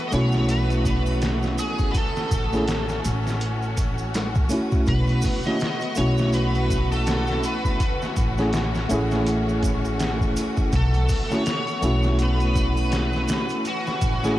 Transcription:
Already playing: E3 A3 B3 F#4
0.08 A3 D#5, maracas
0.12 B1 C#4 E4 F#4 C#5, closed hi-hat
0.32 snare, maracas
0.49 B4, closed hi-hat, maracas
0.70 closed hi-hat, maracas
0.85 kick, closed hi-hat, maracas
1.06 triangle, maracas
1.22 snare, closed hi-hat, maracas
1.43 snare, maracas
1.58 G#4, closed hi-hat, maracas
1.79 kick, maracas
1.91 B4, kick, closed hi-hat, maracas
1.95 C#4 F#4 A4
2.16 snare, maracas
2.31 A1, kick, closed hi-hat, maracas
2.53 A3 C#4 E4 G#4, snare, maracas
2.68 snare, closed hi-hat, maracas
2.89 snare, maracas
3.04 A1, closed hi-hat, maracas
3.27 snare, maracas
3.40 closed hi-hat, maracas
3.62 maracas
3.77 kick, closed hi-hat, maracas
3.98 maracas
4.14 snare, closed hi-hat, maracas
4.35 kick, maracas
4.49 A3 C#4 E4, closed hi-hat, triangle, maracas
4.54 F#4
4.71 kick, maracas
4.86 B1 E3 A3 B3 B4, kick, closed hi-hat, maracas
5.07 closed hi-hat, maracas
5.22 kick, open hi-hat, maracas
5.43 A3 C#4 E4 D#5, snare, maracas
5.48 F#4
5.60 snare, closed hi-hat, maracas
5.81 closed hi-hat, maracas
5.95 B1 A3 C#4 E4 C#5, closed hi-hat, maracas
6.01 F#4
6.18 snare, maracas
6.33 B4, closed hi-hat, maracas
6.55 closed hi-hat, maracas
6.70 kick, closed hi-hat, maracas
6.92 A4, triangle, maracas
7.07 snare, closed hi-hat, maracas
7.27 snare, maracas
7.43 B4, closed hi-hat, maracas
7.65 kick, maracas
7.80 A3 C#4, kick, closed hi-hat, maracas
8.02 snare, maracas
8.16 A1, kick, closed hi-hat, maracas
8.38 A3 C#4 E4 G#4, snare, maracas
8.53 snare, closed hi-hat, maracas
8.75 snare, maracas
8.89 A1 A3 C#4 E4, closed hi-hat, maracas
8.93 G#4
9.11 snare, maracas
9.26 closed hi-hat, maracas
9.49 maracas
9.63 kick, closed hi-hat, maracas
9.85 maracas
10.00 snare, closed hi-hat, maracas
10.21 kick, maracas
10.36 closed hi-hat, triangle, maracas
10.57 kick, maracas
10.72 B1 B3 A4, kick, closed hi-hat, maracas
10.94 closed hi-hat, maracas
11.09 kick, open hi-hat, maracas
11.31 A3 C#4 E4 F#4 C#5, snare, maracas
11.46 snare, closed hi-hat, maracas
11.67 closed hi-hat, maracas
11.82 B1 A3 C#4 E4, closed hi-hat, maracas
11.86 F#4
12.03 snare, maracas
12.19 closed hi-hat, maracas
12.23 B4
12.40 closed hi-hat, maracas
12.55 kick, closed hi-hat, maracas
12.77 triangle, maracas
12.92 snare, closed hi-hat, maracas
13.13 snare, maracas
13.28 snare, closed hi-hat, maracas
13.49 closed hi-hat, maracas
13.65 E3 C#4 F#4, closed hi-hat, maracas
13.87 snare, maracas
14.01 A1, kick, closed hi-hat, maracas
14.23 A3 C#4 E4 G#4, snare, maracas

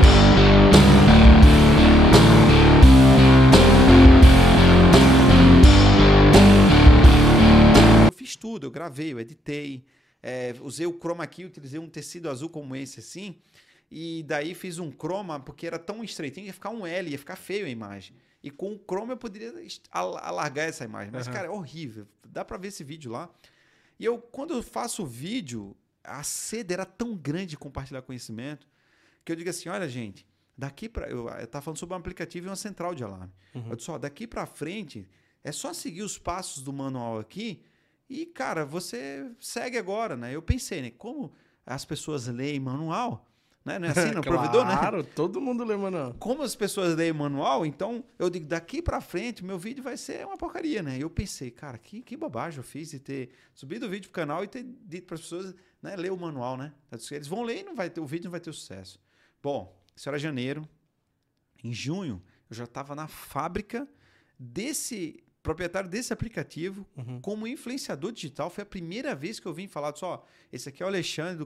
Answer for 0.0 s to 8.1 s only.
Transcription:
0.02 G1 G2 D3 G3, kick, crash
0.36 G1 G2 D3 G3
0.71 C#2 G2 D3 G3, snare, open hi-hat
1.07 D1 D2 A2 D3
1.25 kick
1.42 D1 D2 A2 D3, kick, open hi-hat
1.76 D1 D2 A2 D3
2.12 A1 D2 A2 D3, snare, open hi-hat
2.47 D1 D2 A2 D3
2.82 C2 C3 G3 C4, kick, open hi-hat
3.17 C2 C3 G3 C4
3.52 E1 C3 G3 C4, snare, open hi-hat
3.87 F1 F2 C3 F3
4.05 kick
4.22 F1 F2 C3 F3, kick, open hi-hat
4.57 F1 F2 C3 F3
4.93 C2 F2 C3 F3, snare, open hi-hat
5.28 F#1 F2 C3 F3
5.63 G1 G2 D3 G3, kick, crash
5.98 G1 G2 D3 G3
6.33 G1 G2 D3 G3, snare, open hi-hat
6.69 D1 D2 A2 D3
6.86 kick
7.03 D1 D2 A2 D3, kick, open hi-hat
7.40 D1 D2 A2 D3
7.74 A1 D2 A2 D3, snare, open hi-hat

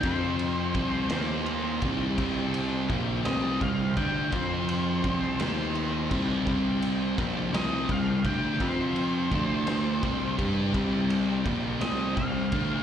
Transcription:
Already playing: C4
0.03 F2 F3 C4 F4 C5 F5 C6, kick, ride
0.39 ride
0.74 C2 C3 G3 C4 G4 C5 G5, kick, ride
1.09 D#2 D#3 A#3 D#4 A#5, snare, ride
1.46 ride
1.82 C2 C3 G3 C4 G4 G5, kick, ride
2.18 C2 C3 G3 C4, kick, ride
2.54 ride
2.89 A#1 A#2 F3 A#3, kick, ride
3.25 C2 C3 G3 C4 D#5, snare, ride
3.61 C2 C3 G3 F5, kick, ride
3.97 D2 D3 A3 D4 G5, kick, ride
4.32 F2 F3 C4 F4 C5 F5 C6, kick, ride
4.69 ride
5.03 C2 C3 G3 C4 G4 C5 G5, kick, ride
5.40 D#2 D#3 A#3 D#4 A#5, snare, ride
5.75 ride
6.10 C2 C3 G3 C4 G4 G5, kick, crash
6.46 C2 C3 G3 C4, kick
6.82 ride
7.18 A#1 A#2 F3 A#3, kick, ride
7.53 C2 C3 G3 C4 D#5, snare, ride
7.89 C2 C3 G3 F5, kick, ride
8.24 D2 D3 A3 D4 G5, kick, ride
8.59 F2 F3 C4 F4 C5 F5 C6, kick, ride
8.96 ride
9.31 D2 D3 A3 D4 D5 A5, kick, ride
9.67 snare, ride
10.03 C2 C3 G3 C4 G4 C5 G5, kick, ride
10.38 G2 G3 D4 G4, kick, ride
10.73 C2 C3 G3 C4, kick, ride
11.10 ride
11.45 A#1 A#2 F3 A#3, kick, ride
11.81 C2 C3 G3 C4 D#5, snare, ride
12.16 C2 C3 G3 F5, kick, ride
12.52 D2 D3 A3 D4, kick, ride

